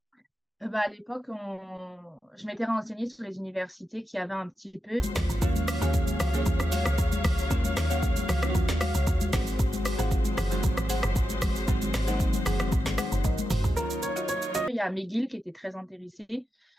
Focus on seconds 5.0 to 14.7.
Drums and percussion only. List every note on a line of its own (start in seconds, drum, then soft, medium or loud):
5.03 high conga medium
5.03 shaker medium
5.15 kick medium
5.15 cross-stick medium
5.15 snare medium
5.15 open hi-hat medium
5.15 high conga medium
5.15 low conga medium
5.15 shaker medium
5.30 shaker medium
5.42 kick loud
5.42 shaker medium
5.56 high conga medium
5.56 shaker medium
5.68 cross-stick loud
5.68 open hi-hat medium
5.68 shaker medium
5.82 shaker medium
5.94 kick medium
5.94 shaker medium
6.07 high conga medium
6.07 shaker medium
6.20 cross-stick loud
6.20 open hi-hat soft
6.20 low conga medium
6.20 shaker medium
6.34 shaker soft
6.46 kick loud
6.46 low conga medium
6.46 shaker medium
6.60 cross-stick medium
6.60 shaker medium
6.72 open hi-hat medium
6.72 high conga medium
6.72 shaker loud
6.85 cross-stick loud
6.85 shaker medium
6.98 kick medium
6.98 shaker medium
7.12 high conga medium
7.12 shaker medium
7.24 kick medium
7.24 cross-stick loud
7.24 open hi-hat medium
7.24 high conga medium
7.24 low conga medium
7.24 shaker medium
7.38 shaker medium
7.51 kick loud
7.51 shaker medium
7.64 high conga medium
7.64 shaker medium
7.77 cross-stick medium
7.77 snare medium
7.77 open hi-hat medium
7.77 shaker medium
7.91 shaker medium
8.03 kick loud
8.03 shaker medium
8.16 high conga medium
8.16 shaker medium
8.29 cross-stick medium
8.29 open hi-hat soft
8.29 low conga medium
8.29 shaker medium
8.43 cross-stick loud
8.43 shaker soft
8.55 kick loud
8.55 low conga medium
8.55 shaker medium
8.69 snare medium
8.69 shaker medium
8.81 cross-stick loud
8.81 open hi-hat medium
8.81 high conga medium
8.81 shaker medium
8.95 shaker medium
9.07 kick medium
9.07 shaker medium
9.21 high conga medium
9.21 shaker medium
9.33 kick medium
9.33 cross-stick loud
9.33 snare medium
9.33 open hi-hat medium
9.33 high conga medium
9.33 low conga medium
9.33 shaker medium
9.47 shaker medium
9.59 kick loud
9.59 shaker medium
9.73 high conga medium
9.73 shaker medium
9.85 cross-stick medium
9.85 open hi-hat medium
9.85 shaker medium
9.99 shaker medium
10.11 kick loud
10.11 shaker medium
10.25 high conga medium
10.25 shaker medium
10.38 cross-stick loud
10.38 open hi-hat medium
10.38 low conga medium
10.38 shaker medium
10.51 shaker soft
10.63 kick loud
10.63 low conga medium
10.63 shaker medium
10.77 cross-stick medium
10.77 shaker medium
10.90 open hi-hat medium
10.90 high conga medium
10.90 shaker medium
11.03 cross-stick loud
11.03 shaker medium
11.16 kick medium
11.16 shaker medium
11.29 high conga medium
11.29 shaker medium
11.42 kick medium
11.42 cross-stick medium
11.42 open hi-hat medium
11.42 high conga medium
11.42 low conga medium
11.42 shaker medium
11.56 shaker medium
11.68 kick loud
11.68 shaker medium
11.82 high conga medium
11.82 shaker medium
11.94 cross-stick medium
11.94 snare medium
11.94 open hi-hat medium
11.94 shaker medium
12.08 shaker medium
12.20 kick loud
12.20 shaker medium
12.33 high conga medium
12.33 shaker medium
12.46 cross-stick medium
12.46 open hi-hat soft
12.46 low conga medium
12.46 shaker medium
12.60 cross-stick loud
12.60 shaker soft
12.72 kick loud
12.72 low conga medium
12.72 shaker medium
12.86 snare medium
12.86 shaker medium
12.98 cross-stick loud
12.98 open hi-hat medium
12.98 high conga medium
12.98 shaker medium
13.12 shaker medium
13.24 kick medium
13.24 high tom medium
13.24 shaker medium
13.38 high conga medium
13.38 shaker medium
13.50 mid tom loud
13.50 open hi-hat medium
13.50 high conga medium
13.50 low conga medium
13.50 shaker loud
13.64 floor tom loud
13.64 shaker medium
13.77 shaker medium
13.90 shaker medium
14.03 shaker medium
14.16 shaker soft
14.29 shaker medium
14.42 shaker medium
14.55 shaker medium